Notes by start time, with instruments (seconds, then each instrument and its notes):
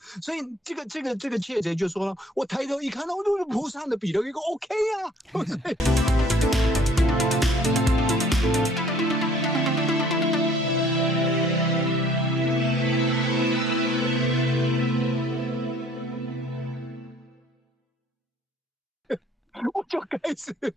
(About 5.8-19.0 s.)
Already playing: string machine C3 A3 E4 B4
5.85 fm bass C2, analog polysynth C4 E4 G4, synth arpeggio sound D4, closed hi-hat
5.97 synth arpeggio sound C4, closed hi-hat
6.08 fm bass A1, synth arpeggio sound C4, kick, closed hi-hat
6.19 synth arpeggio sound D4
6.30 fm bass A1, synth arpeggio sound E4, closed hi-hat
6.41 analog polysynth C4 E4 A4, synth arpeggio sound D4, closed hi-hat
6.53 fm bass A1, synth arpeggio sound E4, kick, snare, closed hi-hat
6.64 synth arpeggio sound E4
6.75 fm bass G1, synth arpeggio sound D4, closed hi-hat
6.86 closed hi-hat
6.97 analog polysynth A2 C4 F4 A4, string machine F3 F4, synth arpeggio sound E4, kick, closed hi-hat
7.09 synth arpeggio sound D4
7.20 synth arpeggio sound E4, closed hi-hat
7.31 synth arpeggio sound D4, closed hi-hat
7.42 synth arpeggio sound E4, kick, snare, closed hi-hat
7.64 analog polysynth A2 C4 F4 A4, synth arpeggio sound D4, closed hi-hat
7.76 synth arpeggio sound C4, closed hi-hat
7.87 synth arpeggio sound C4, kick, closed hi-hat
7.98 synth arpeggio sound D4
8.09 synth arpeggio sound E4, closed hi-hat
8.20 synth arpeggio sound D4, closed hi-hat
8.32 synth arpeggio sound E4, kick, snare, closed hi-hat
8.43 analog polysynth A2 C4 F4 A4, synth arpeggio sound E4
8.54 synth arpeggio sound D4, closed hi-hat
8.65 closed hi-hat
8.77 string machine D3 E4, synth arpeggio sound E4
8.88 synth arpeggio sound D4
8.99 synth arpeggio sound E4
9.10 synth arpeggio sound D4
9.21 synth arpeggio sound E4
9.44 synth arpeggio sound D4
9.55 synth arpeggio sound C4
9.66 synth arpeggio sound C4
9.77 synth arpeggio sound D4
9.88 synth arpeggio sound E4
10.00 synth arpeggio sound D4
10.11 synth arpeggio sound E4
10.22 synth arpeggio sound E4
10.33 synth arpeggio sound D4
10.56 string machine C3 E3 G3
12.35 string machine C3 A3 B3 E4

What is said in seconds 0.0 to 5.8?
所以这个这个这个窃贼就说了，我抬头一看，哦，都是菩萨的比头一个 OK 啊。